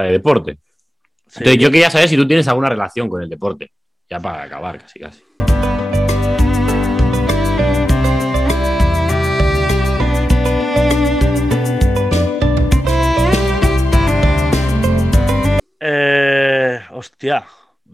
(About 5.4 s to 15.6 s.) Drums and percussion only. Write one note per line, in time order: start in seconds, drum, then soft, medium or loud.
5.48 kick medium
5.48 shaker medium
5.63 shaker soft
5.94 shaker soft
6.09 cross-stick medium
6.09 shaker medium
6.23 shaker soft
6.39 kick medium
6.39 shaker soft
6.54 shaker soft
6.69 shaker medium
6.83 shaker soft
6.99 kick medium
7.14 shaker soft
7.29 cross-stick medium
7.29 shaker medium
7.45 shaker soft
7.74 shaker soft
7.89 kick medium
7.89 shaker medium
8.05 cross-stick soft
8.05 shaker soft
8.20 shaker soft
8.35 shaker soft
8.49 cross-stick loud
8.49 shaker medium
8.64 shaker soft
8.80 kick medium
8.80 shaker medium
8.94 shaker soft
9.09 shaker medium
9.24 shaker soft
9.40 kick medium
9.55 shaker soft
9.69 cross-stick medium
9.69 shaker medium
9.85 shaker soft
10.15 shaker soft
10.30 kick medium
10.30 shaker medium
10.45 cross-stick soft
10.45 shaker soft
10.76 shaker soft
10.90 cross-stick loud
10.90 shaker medium
11.05 shaker soft
11.21 kick medium
11.21 shaker medium
11.36 shaker soft
11.51 shaker medium
11.65 shaker medium
11.81 kick medium
11.81 shaker medium
11.96 shaker soft
12.12 snare medium
12.42 mid tom medium
12.57 floor tom medium
12.72 kick loud
12.72 shaker medium
12.87 snare soft
12.87 shaker medium
13.03 shaker medium
13.19 shaker soft
13.33 snare loud
13.33 shaker medium
13.47 shaker soft
13.63 kick medium
13.63 shaker medium
13.78 shaker soft
13.93 kick medium
13.93 shaker medium
14.08 shaker medium
14.23 kick medium
14.38 shaker soft
14.53 snare loud
14.53 shaker medium
14.69 shaker medium
14.83 shaker soft
14.98 shaker soft
15.13 kick loud
15.13 shaker medium
15.28 shaker medium
15.43 shaker soft